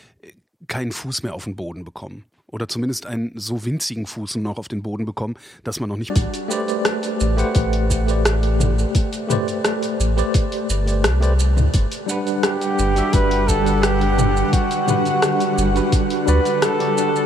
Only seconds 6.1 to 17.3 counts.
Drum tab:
HH |oo-ooo-ooo-ooo--|oo-ooo-ooo-ooo--|oo-ooo-ooo-ooo--|oo-ooo-ooo-ooo--|
SH |xxxxxxxxx-xxx-xx|xxxxxxxxx-xxxxxx|xxxxxxxxx-xxx-xx|xxxxxxxxx-xxx-xx|
SD |----r-------r---|----r-------r---|----r-------r---|----r-------r---|
T2 |--------------o-|--o------------o|--------------o-|--o-------------|
BD |o-------o-o-----|o-------o-------|o-------o-o-----|o-------o-------|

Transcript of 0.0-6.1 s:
äh, keinen Fuß mehr auf den Boden bekommen. Oder zumindest einen so winzigen Fuß noch auf den Boden bekommen, dass man noch nicht